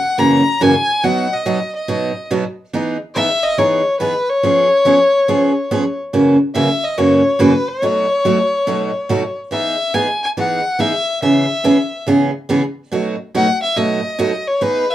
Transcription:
Already playing: F#5
0.18 F#2 C#3 E3 A#3 C#4 F#4 A#5
0.61 F#2 C#3 E3 A#3 C#4 F#4 G#5
1.03 B2 F#3 B3 D#4 F#4 F#5
1.33 D#5
1.46 B2 F#3 B3 D#4 F#4
1.75 D#5
1.88 B2 F#3 B3 D#4 F#4
2.31 B2 F#3 B3 D#4 F#4
2.73 E3 B3 D#4 G#4
3.15 E3 B3 D#4 G#4 E5
3.43 D#5
3.58 E3 B3 D#4 G#4 C#5
4.00 E3 B3 D#4 G#4 B4
4.29 C#5
4.43 F3 B3 C#4 G#4
4.85 F3 B3 C#4 G#4
5.28 F3 B3 C#4 G#4
5.71 F3 B3 C#4 G#4
6.13 F#2 C#3 E3 A#3 C#4 F#4
6.55 F#2 C#3 E3 A#3 C#4 F#4 E5
6.84 D#5
6.98 F#2 C#3 E3 A#3 C#4 F#4 C#5
7.39 F#2 C#3 E3 A#3 C#4 F#4 B4
7.68 C#5
7.82 B2 F#3 A3 D#4 F#4
8.25 B2 F#3 A3 D#4 F#4
8.67 B2 F#3 A3 D#4 F#4
9.09 B2 F#3 A3 D#4 F#4
9.51 E3 B3 D#4 G#4 E5
9.94 E3 B3 D#4 G#4 G#5
10.23 G#5
10.37 E3 B3 D#4 G#4 F#5
10.79 E3 B3 D#4 G#4 E5
11.22 C#3 E3 B3 C#4 G#4 E5
11.64 C#3 E3 B3 C#4 G#4
12.07 C#3 E3 B3 C#4 G#4
12.49 C#3 E3 B3 C#4 G#4
12.92 B2 F#3 A3 D#4 F#4
13.35 B2 F#3 A3 D#4 F#4 F#5
13.62 E5
13.76 B2 F#3 A3 D#4 F#4 D#5
14.19 B2 F#3 A3 D#4 F#4
14.47 C#5
14.61 E3 B3 D#4 G#4 B4
14.91 E5

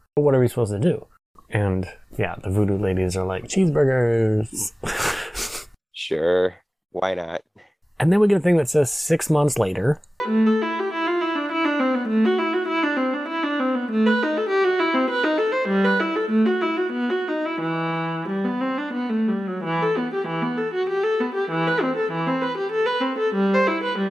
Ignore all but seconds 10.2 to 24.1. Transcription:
10.28 A3
10.46 A4
10.62 E4
10.79 G4
10.93 E4
11.07 F4
11.21 E4
11.35 D4
11.51 E4
11.65 D4
11.80 C4
11.94 B3
12.08 A3
12.25 F#4
12.38 E4
12.53 F#4
12.68 E4
12.83 D4
12.97 C4
13.13 D4
13.28 E4
13.43 D4
13.60 C4
13.75 B3
13.91 A3
14.06 B4
14.23 D#4
14.38 A4
14.49 G4
14.64 F#4
14.80 E4
14.94 C4
15.10 B4
15.24 D#4
15.38 A4
15.52 C5
15.68 G3
15.85 B4
16.00 E4
16.16 A4
16.30 A3
16.46 F#4
16.61 E4
16.77 F#4
16.92 B3
17.10 F#4
17.28 D#4
17.45 E4
17.61 E3
18.28 G3
18.45 B3
18.61 C4
18.78 D4
18.93 B3
19.09 A3
19.28 G3
19.47 F#3
19.64 E3
19.82 A4
19.97 B3
20.14 G4
20.27 E3
20.42 B3
20.58 A4
20.74 F#4
20.89 G4
21.03 A4
21.20 B3
21.34 G4
21.51 E3
21.68 B4
21.82 C4
21.96 A4
22.12 E3
22.27 C4
22.42 B4
22.57 G4
22.72 A4
22.86 B4
23.01 C4
23.18 A4
23.34 G3
23.54 C5
23.68 E4
23.83 B4
23.98 G3

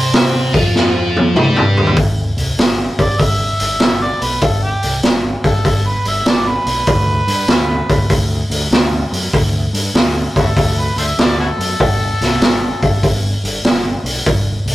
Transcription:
Already playing: C3 C4 C5
0.13 snare, open hi-hat
0.53 F2 F3 F4, kick, open hi-hat
0.75 snare
1.16 high tom
1.35 G2 G3 G4, mid tom
1.56 mid tom
1.77 floor tom
1.87 floor tom
1.96 G1, kick, open hi-hat
2.37 C2, open hi-hat
2.58 G1, snare, open hi-hat
2.99 G1 D5, kick, open hi-hat
3.19 G1 E5, kick, open hi-hat
3.60 G1, open hi-hat
3.80 G1, snare, open hi-hat
4.02 D5
4.22 B1 B4, open hi-hat
4.41 G1 A4, kick, open hi-hat
4.64 G4
4.83 C2, open hi-hat
5.03 G1, snare, open hi-hat
5.44 G1 A4, kick, open hi-hat
5.65 G1, kick, open hi-hat
5.87 B4
6.05 G1 E5, open hi-hat
6.25 G1 A4 B4 D5, snare, open hi-hat
6.48 B4
6.66 B1, open hi-hat
6.87 D2, kick, open hi-hat
7.27 G2, open hi-hat
7.48 D2, snare, open hi-hat
7.89 D2, kick, open hi-hat
8.10 D2, kick, open hi-hat
8.50 D2, open hi-hat
8.71 D2, snare, open hi-hat
9.12 F#2, open hi-hat
9.33 D2, kick, open hi-hat
9.73 G2, open hi-hat
9.94 D2, snare, open hi-hat
10.36 D2 E4 F#4 A4, kick, open hi-hat
10.56 D2, kick, open hi-hat
10.80 B4
10.96 D2 A4 C5 E5, open hi-hat
11.18 D2 D5, snare, open hi-hat
11.40 E4 F#4 A4
11.58 F#2, open hi-hat
11.80 G1, kick, open hi-hat
12.21 C2, snare, open hi-hat
12.41 G1, snare, open hi-hat
12.83 G1, kick, open hi-hat
13.03 G1, kick, open hi-hat
13.43 G1, open hi-hat
13.64 G1, snare, open hi-hat
14.04 B1, open hi-hat
14.26 G1, kick, open hi-hat
14.66 C2, open hi-hat

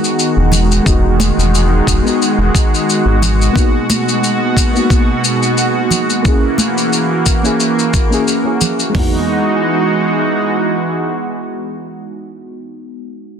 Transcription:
Already playing: D#3 G#3 B3 D#4 F#4
0.04 shaker
0.19 shaker
0.37 E1
0.52 low conga, shaker
0.72 shaker
0.83 E1 G#3 B3, kick, shaker
0.87 D#4 F#4
1.20 high conga, shaker
1.38 E1, shaker
1.55 shaker
1.87 E1, kick, shaker
2.03 G#3 B3 D#4, shaker
2.09 F#4
2.22 shaker
2.38 E1
2.55 kick, shaker
2.74 shaker
2.90 shaker
3.06 G#1
3.22 B2, low conga, shaker
3.42 shaker
3.53 A#3 B3, kick
3.57 D#4 F#4, shaker
3.90 high conga, shaker
4.09 shaker
4.24 shaker
4.57 kick, shaker
4.73 A#3 B3, shaker
4.77 D#4 F#4
4.90 kick, shaker
5.24 shaker
5.43 shaker
5.58 shaker
5.91 low conga, shaker
6.10 shaker
6.22 E3 A#3 C#4 E4, kick, shaker
6.28 G#4
6.58 high conga, shaker
6.78 shaker
6.93 shaker
7.26 kick, shaker
7.43 A#3 C#4 E4 G#4, shaker
7.60 shaker
7.79 shaker
7.94 kick, shaker
8.10 A#3 C#4 E4 G#4, shaker
8.28 shaker
8.44 A#3 C#4 E4 G#4
8.61 low conga, shaker
8.79 shaker
8.90 G#3 B3
8.95 E3 G#3 D#4 F#4, kick, floor tom, open hi-hat
8.99 F#4

